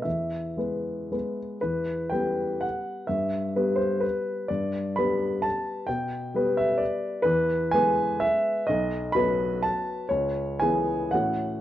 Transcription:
X:1
M:3/4
L:1/8
Q:1/4=126
K:E
V:1 name="Grand piano"
e4- e z | [K:Em] B2 g2 f2 | e3 c B2 | d2 b2 a2 |
g3 e d2 | [K:E] B2 g2 e2 | d2 b2 a2 | c2 g2 f2 |]
V:2 name="Grand piano"
E,,2 [G,B,B]2 [G,B,B]2 | [K:Em] E,,2 [G,B,B]4 | G,,2 [G,B,B]4 | G,,2 [G,B,B]4 |
B,,2 [G,B,B]4 | [K:E] E,,2 [G,B,B]4 | B,,,2 [F,B,B]4 | C,,2 [E,B,G]2 [A,,E,CF]2 |]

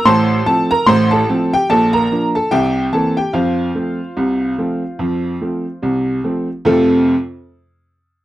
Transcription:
X:1
M:2/4
L:1/16
Q:"Swing 16ths" 1/4=73
K:F
V:1 name="Upright piano"
[cac']2 [Aa] [Bb] [cc'] [Aa]2 [Gg] | [Aa] [Bb]2 [Aa] [Geg]2 [Aa] [Gg] | [Fcf]8- | [Fcf]4 z4 |
[F,,C,A,CFA]2 z6 |]
V:2 name="Upright piano" clef=bass
[A,,,A,,]2 [F,A,C]2 [A,,,A,,]2 [F,A,C]2 | [B,,,B,,]2 [F,B,D]2 [C,,C,]2 [E,B,C]2 | [F,,F,]2 [F,A,C]2 [C,,C,]2 [F,A,C]2 | [F,,F,]2 [F,A,C]2 [C,,C,]2 [F,A,C]2 |
z8 |]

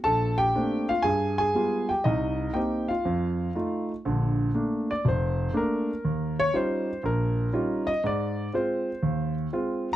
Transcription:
X:1
M:4/4
L:1/8
Q:"Swing" 1/4=120
K:Bb
V:1 name="Grand piano"
[Aa] [Gg]2 [Ff] [_A_a] [Aa]2 [Gg] | [Ee]2 [Gg] [Ff]4 z | z3 d c2 B2- | B _d c2 B3 e |
d2 c3 z3 |]
V:2 name="Grand piano"
B,,,2 [A,B,CD] z G,,2 [G,_A,=B,F] z | C,,2 [B,CE] z F,,2 [A,EF] z | [B,,,D,]2 [A,B,D] z F,,,2 [A,B,D] z | E,,2 [G,_DEF] z B,,,2 [G,DEF] z |
_A,,2 [_A,CF] z E,,2 [A,CF] z |]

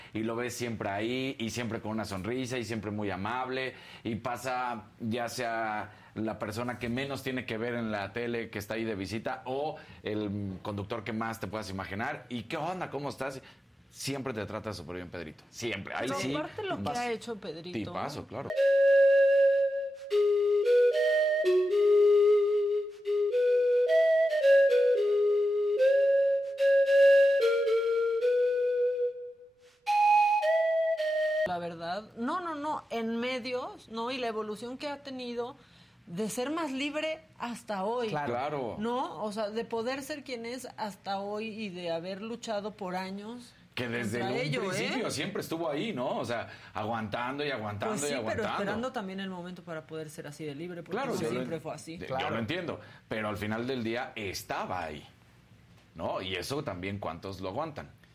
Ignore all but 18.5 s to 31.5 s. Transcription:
X:1
M:3/4
L:1/16
Q:1/4=111
K:G#phr
V:1 name="Pan flute"
c8- c2 z2 | G4 B2 d4 F2 | G8 z2 G2 | B4 e3 d c2 B2 |
G6 c4 z2 | c2 c4 ^A2 A4 | B6 z6 | g4 e4 d4 |]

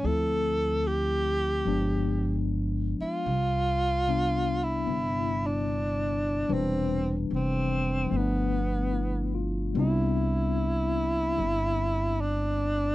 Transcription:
X:1
M:4/4
L:1/16
Q:"Swing" 1/4=74
K:C
V:1 name="Tenor saxophone"
A4 G8 z2 F2- | F6 E4 D6 | C2 z2 C4 B,6 z2 | E12 D4 |]
V:2 name="Tine electric piano"
z16 | z16 | z12 E2 F2- | F z12 z3 |]
V:3 name="Tine electric piano"
[F,A,CE]8 [F,_A,B,D]8 | z4 [C,G,B,D]4 [B,E]8 | [E,G,DB]8 [F,A,B,D]8 | [G,B,CDE]16 |]
V:4 name="Upright bass" clef=bass
D,,8 G,,,6 z2 | C,,8 G,,,8 | E,,,4 F,,,4 G,,,8 | C,,8 G,,,8 |]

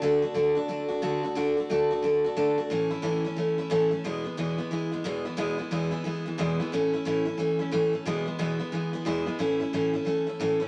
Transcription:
X:1
M:4/4
L:1/8
Q:"Swing" 1/4=180
K:A
V:1 name="Steel-string acoustic guitar"
[D,A,DF] [A,DF] [D,A,DF] [A,DF] [D,A,DF] [A,DF] [D,A,DF] [A,DF] | [D,A,DF] [A,DF] [D,A,DF] [A,DF] [D,A,DF] [A,DF] [D,A,DF] [A,DF] | [A,,E,A,CE] [A,CE] [A,,E,A,CE] [A,CE] [E,A,CE] [A,CE] [A,,E,A,CE] [A,CE] | [E,,B,,E,G,B,E] [E,G,B,E] [E,,B,,E,G,B,E] [E,G,B,E] [E,G,B,E] [E,G,B,E] [E,,B,,E,G,B,E] [E,G,B,E] |
[E,,B,,E,G,B,E] [E,G,B,E] [E,,B,,E,G,B,E] [E,G,B,E] [E,G,B,E] [E,G,B,E] [E,,B,,E,G,B,E] [E,G,B,E] | [A,,E,A,CE] [A,CE] [A,,E,A,CE] [A,CE] [E,A,CE] [A,CE] [A,,E,A,CE] [A,CE] | [E,,B,,E,G,B,E] [E,G,B,E] [E,,B,,E,G,B,E] [E,G,B,E] [E,G,B,E] [E,G,B,E] [E,,B,,E,G,B,E] [E,G,B,E] | [A,,E,A,CE] [A,CE] [A,,E,A,CE] [A,CE] [E,A,CE] [A,CE] [A,,E,A,CE] [A,CE] |]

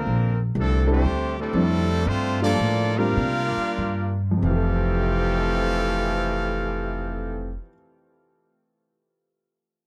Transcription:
X:1
M:4/4
L:1/8
Q:"Swing" 1/4=88
K:F
V:1 name="Trumpet section"
[CDB] z [CDA] [A,DGc]2 [G,CDA]3 | [A,DFc] [B,FAd]2 [DGBf]4 z | [CGAf]8- | [CGAf]8 |]
V:2 name="Grand piano"
z3 [G,CDEA] z2 [G,CDEA] z | z [G,B,DFA] z [G,CDFB] z4 | [F,,C,E,GA]8- | [F,,C,E,GA]8 |]
V:3 name="Trombone section" clef=bass
[D,F,B,] z [D,F,A,] [G,A,C]2 [A,,C,A,]3 | C [F,B,D]2 [G,B,F]4 z | [F,,C,E,A,]8- | [F,,C,E,A,]8 |]
V:4 name="Upright bass" clef=bass
B,,,2 C,,2 D,,2 F,,2 | G,,2 A,,2 C, z G,,2 | F,,,8- | F,,,8 |]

